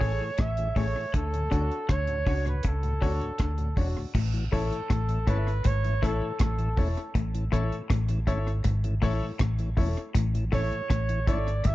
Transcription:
Already playing: C#5
0.00 A1 A2 A3 C#4 G#4 A4 C#5, kick, open hi-hat
0.21 A2 E3
0.38 A1 A2 E5, kick, cross-stick, closed hi-hat
0.57 A2 E3, closed hi-hat
0.76 A1 A2 A3 C#4 G#4 A4 C#5, kick, open hi-hat
0.96 A2 E3
1.14 D2 D3 A4, kick, closed hi-hat
1.34 D2 A2, closed hi-hat
1.51 D2 D3 C#4 D4 F#4 C#5, kick, cross-stick, closed hi-hat
1.71 closed hi-hat
1.89 D2 D3 C#5, kick, cross-stick, closed hi-hat
2.07 D2 A2, closed hi-hat
2.26 C#2 C#3 C#4 D4 F#4 C#5, kick, open hi-hat
2.45 D2 A2 B4, closed hi-hat
2.63 C#2 C#3, kick, closed hi-hat
2.67 A4
2.83 D2 A2, closed hi-hat
3.01 D2 D3 C#4 D4 F#4 C#5, kick, open hi-hat
3.21 D2 A2, closed hi-hat
3.39 D2 D3, kick, cross-stick, closed hi-hat
3.58 D2 A2, closed hi-hat
3.76 E1 E2 C#4 D4 F#4 C#5, kick, open hi-hat
3.97 D2 A2
4.15 A1 A2, kick, crash
4.34 A2 E3, closed hi-hat
4.52 A1 A2 A3 C#4 E4 A4 C#5, kick, open hi-hat
4.71 A2 E3, closed hi-hat
4.90 A1 A2, kick, cross-stick, closed hi-hat
5.09 A2 E3, closed hi-hat
5.27 G#1 G#2 A3 C#4 E4 A4 B4 C#5, kick, closed hi-hat
5.48 closed hi-hat
5.64 G#1 G#2 C#5, kick, closed hi-hat
5.84 A2 E3, closed hi-hat
6.02 A1 A2 A3 C#4 E4 A4 C#5, kick, closed hi-hat
6.22 A2 E3
6.39 A1 A2 A4, kick, cross-stick, closed hi-hat
6.59 A2 E3, closed hi-hat
6.77 E1 E2 A3 C#4 E4 A4 C#5, kick, open hi-hat
6.98 closed hi-hat
7.15 A1 A2, kick, closed hi-hat
7.34 A2 E3, closed hi-hat
7.52 A1 A2 A3 C#4 E4 A4 C#5, kick, cross-stick, closed hi-hat
7.72 A2 E3, closed hi-hat
7.90 A1 A2, kick, cross-stick, closed hi-hat
8.08 A2 E3, closed hi-hat
8.27 G#1 G#2 A3 C#4 E4 A4 C#5, kick, closed hi-hat
8.48 closed hi-hat
8.64 G#1 G#2, kick, closed hi-hat
8.84 A2 E3, closed hi-hat
9.02 A1 A2 A3 C#4 E4 A4 C#5, kick, open hi-hat
9.22 A2 E3
9.39 A1 A2, kick, cross-stick, closed hi-hat
9.59 A2 E3, closed hi-hat
9.77 E1 E2 A3 C#4 E4 A4 C#5, kick, open hi-hat
9.98 closed hi-hat
10.14 A1 A2, kick, closed hi-hat
10.35 A2 E3, closed hi-hat
10.52 A1 A2 A3 C#4 E4 A4 C#5, kick, cross-stick, open hi-hat
10.72 A2 E3, closed hi-hat
10.90 A1 A2, kick, cross-stick, closed hi-hat
11.09 A2 E3, closed hi-hat
11.27 G#1 G#2 A3 C#4 E4 A4 C#5 D5, kick, closed hi-hat
11.48 closed hi-hat
11.64 G#1 G#2 E5, kick, closed hi-hat

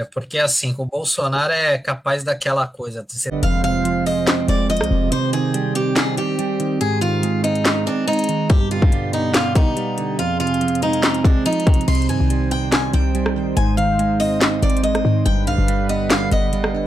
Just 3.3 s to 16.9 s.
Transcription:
Already playing: G1 D3 G3 B3 B4
3.43 F1 F2 G#3 F4 C5 F5, closed hi-hat
3.64 C3 F5, closed hi-hat
3.85 F3, closed hi-hat
4.06 G#3 D#5, open hi-hat
4.27 F2 C4, snare, clap, closed hi-hat
4.48 F1 G#3 D5, closed hi-hat
4.69 F3 D#5, closed hi-hat
4.77 closed hi-hat
4.81 C2, cross-stick, closed hi-hat
4.91 F1 C3
5.12 C3 D#3 C4 C5 G5, closed hi-hat
5.33 D#3 G#4, closed hi-hat
5.54 G3, closed hi-hat
5.75 C4 G4, closed hi-hat
5.96 D#4 G#4, snare, clap, closed hi-hat
6.17 C4 G4, closed hi-hat
6.39 G3, closed hi-hat
6.60 D#3, closed hi-hat
6.81 G#2 G#4, closed hi-hat
7.01 D#3 F4, closed hi-hat
7.23 G#3, closed hi-hat
7.44 C4 D#4, closed hi-hat
7.55 closed hi-hat
7.65 D#4, snare, clap, closed hi-hat
7.86 C4 D4
8.08 G#3 D#4, closed hi-hat
8.13 closed hi-hat
8.19 closed hi-hat
8.24 closed hi-hat
8.29 D#3, closed hi-hat
8.50 G2 B2 B3 G4, kick, closed hi-hat
8.71 D3 F4, closed hi-hat
8.82 kick
8.92 G3, closed hi-hat
9.13 B3 D#4, closed hi-hat
9.34 F4 D5, snare, clap, closed hi-hat
9.55 B3 D#4, kick, closed hi-hat
9.77 G3, closed hi-hat
9.98 D3, closed hi-hat
10.19 F2 F3 C4 F4 G#4, closed hi-hat
10.40 C3 F4, closed hi-hat
10.47 closed hi-hat
10.54 closed hi-hat
10.61 F3, closed hi-hat
10.68 closed hi-hat
10.75 closed hi-hat
10.82 G#3 D#4, closed hi-hat
10.93 closed hi-hat
11.03 C4, snare, clap, closed hi-hat
11.14 closed hi-hat
11.24 G#3 D4, kick
11.46 F3 D#4, closed hi-hat
11.53 closed hi-hat
11.60 closed hi-hat
11.67 C3, kick, closed hi-hat
11.74 closed hi-hat
11.81 closed hi-hat
11.88 C2 C3 G3 D#4 C5 C6, closed hi-hat, crash
11.95 closed hi-hat
12.02 closed hi-hat
12.09 G2 D#3 G#5, closed hi-hat
12.20 C2
12.30 G3, closed hi-hat
12.51 C4 G5, closed hi-hat
12.72 D#4 G#5, snare, clap, closed hi-hat
12.93 C2 C4 G5, closed hi-hat
13.15 G3, closed hi-hat
13.26 cross-stick
13.36 D#3
13.57 G#1 G#2 G#3 G#5, closed hi-hat
13.77 D#3 F5, closed hi-hat
13.99 G#3, closed hi-hat
14.20 C4 D#5, open hi-hat
14.41 D#4, snare, clap, closed hi-hat
14.62 G#1 C4 D5, closed hi-hat
14.70 closed hi-hat
14.77 closed hi-hat
14.83 G#3 D#5, closed hi-hat
14.95 cross-stick, closed hi-hat
15.05 G#2 D#3
15.26 G1 G2 D3 G3 B4 G5, closed hi-hat
15.47 B1 D3 F5, closed hi-hat
15.58 G1
15.68 G3, closed hi-hat
15.89 B3 D#5, closed hi-hat
16.10 F5, snare, clap, closed hi-hat
16.31 G1 B3 D#5, closed hi-hat
16.53 G3, closed hi-hat
16.64 cross-stick
16.74 D3

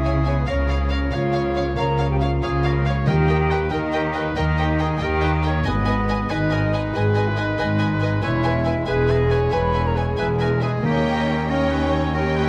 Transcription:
Already playing: C#2 C#3 E3 G#3 E4 G#4 E5
0.03 C#5 E5 G#5
0.24 B3 B4 C#5 E5 G#5
0.46 C#2 C#3 F3 A#3 C#4 A#4 C#5 F5
0.67 G#4 C#5 F5
0.89 A#4 C#5 F5
1.11 C#2 C#3 F4 C#5 F5
1.33 C#5 F5
1.54 C#5 F5
1.76 C#2 C#3 A#4 C#5 F5 A#5
1.98 C#5 F5
2.10 G4 G5
2.19 F4 C#5 F5
2.42 C#2 C#3 G#4 C#5 F5
2.63 A#4 C#5 F5
2.85 C#5 F5
3.06 D#2 D#3 G4 A#4 D#5 G5
3.28 A#4 D#5 G5
3.50 A#4 B4 D#5 G5
3.70 D#2 D#3 D#4 A#4 D#5 G5
3.93 G4 A#4 D#5 G5
4.13 A#4 B4 D#5 G5
4.36 D#2 D#3 D#4 A#4 D#5 G5
4.56 G4 A#4 D#5 G5
4.79 G#4 A#4 D#5 G5
4.98 D#2 D#3 G4 D#5 G5
5.02 A#4 G5
5.21 A#4 B4 D#5 G5
5.43 A#4 D#5 G5
5.47 C#5
5.64 G#1 G#2 B3 B4 D#5 G#5
5.68 D#3 G#3 D#5
5.85 B4 D#5 G#5
6.09 B4 D#5 G#5
6.29 G#1 G#2 D#4 B4 D#5 G#5
6.51 A#4 B4 D#5 G#5
6.73 B4 D#5 G#5
6.94 G#1 G#2 G#4 B4 D#5 G#5
7.15 B4 D#5 G#5
7.27 E4 E5
7.36 D#4 B4 D#5 G#5
7.58 G#1 G#2 B4 D#5 G#5
7.79 B4 D#5 G#5
8.01 B4 D#5 G#5
8.22 E1 E2 E3 E4 B4 C#5 E5 G#5
8.44 B4 E5 G#5
8.65 B4 E5 G#5
8.86 E1 E2 G#4 B4 E5 G#5
9.07 B4 E5 G#5
9.11 D#5
9.30 B4 C#5 E5 G#5
9.51 E1 E2 B4 E5 G#5 B5
9.72 B4 E5 G#5
9.86 A#4 A#5
9.94 G#4 B4 E5 G#5
10.17 E1 E2 B4 E5 G#5
10.39 A#4 B4 E5 G#5
10.60 G#3 G#4 B4 E5 G#5
10.81 D#2 D#3 A#3 A#4 C#5 D#5 G5
10.86 D#3 C#4 G4
11.48 C#4 A#4 C#5 D#5 G5
11.72 B4
11.92 C#5
12.12 G4 A#4 C#5 D#5 G5
12.38 B4

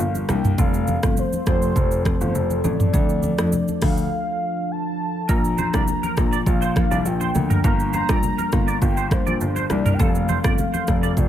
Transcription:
Already playing: G3 D4 A#4 F5
0.00 G1, shaker
0.15 high conga, shaker
0.29 C2 G3 A#3 D4 A#4 G5, cross-stick, high conga, low conga, shaker
0.45 mid tom, shaker
0.58 F1 F3 A3 C4 A4 F5, kick, shaker
0.74 shaker
0.87 high conga, shaker
1.03 G1 F3 A3 C4 A4, kick, cross-stick, shaker
1.17 C5, low conga, shaker
1.33 high conga, shaker
1.46 F1 F3 A3 C4 A4 C5, kick, cross-stick, low conga, shaker
1.62 shaker
1.76 F1, kick, low conga, shaker
1.91 shaker
2.05 F3 A3 C4 A4 C5, kick, cross-stick, high conga, shaker
2.21 G1, high conga, shaker
2.35 F1, shaker
2.50 high conga, shaker
2.64 A1 F3 A3 C4 A4 D5, high conga, low conga, shaker
2.80 mid tom, shaker
2.93 D2 F3 A3 D4 A4, kick, shaker
3.09 shaker
3.23 high conga, shaker
3.38 F2 F3 A3 D4 A4, cross-stick, shaker
3.52 low conga, shaker
3.68 high conga, shaker
3.82 D2 F3 A3 D4 A4 F5, kick, cross-stick, open hi-hat, low conga, shaker
3.97 shaker
4.71 A5
5.29 A#1 F3 A#3 D4 A#4 A#5, kick, shaker
5.45 shaker
5.58 C5 A#5, high conga, shaker
5.73 C2 F3 A#3 D4 A#4 D5, kick, cross-stick, shaker
5.88 low conga, shaker
6.03 A#4, high conga, shaker
6.17 A#1 F3 A#3 D4 A#4, kick, cross-stick, low conga, shaker
6.33 D5, shaker
6.46 A#1 F5, kick, low conga, shaker
6.62 C5, shaker
6.76 F3 A#3 D4 A#4 F5, kick, cross-stick, high conga, shaker
6.91 C2 D5, high conga, shaker
7.05 A#1 G5, shaker
7.21 C5, high conga, shaker
7.35 D2 F3 A#3 D4 A#4, high conga, low conga, shaker
7.50 A#4, mid tom, shaker
7.64 G1 G3 A#3 D4 A#4 A#5, kick, shaker
7.80 shaker
7.93 C5 A#5, high conga, shaker
8.09 A#1 G3 A#3 D4 A#4 D5, kick, cross-stick, shaker
8.23 low conga, shaker
8.38 A#4, high conga, shaker
8.52 G1 G3 A#3 D4 A#4, kick, cross-stick, low conga, shaker
8.68 D5, shaker
8.82 G1 G5, kick, low conga, shaker
8.97 C5, shaker
9.11 G3 A#3 D4 A#4 C5, kick, cross-stick, high conga, shaker
9.27 A#1 D5, high conga, shaker
9.41 G1 C5, shaker
9.56 C5, high conga, shaker
9.70 C2 G3 A#3 D4 A#4 D5, cross-stick, high conga, low conga, shaker
9.85 A#4, mid tom, shaker
9.94 G5
9.99 F1 F3 A3 C4 A4 F5, kick, shaker
10.15 shaker
10.29 C5, high conga, shaker
10.44 G1 F3 A3 C4 A4 D5, kick, cross-stick, shaker
10.58 F5, low conga, shaker
10.74 C5, high conga, shaker
10.87 F1 F3 A3 C4 A4, kick, cross-stick, low conga, shaker
11.03 D5, shaker
11.17 F1 D5, kick, low conga, shaker

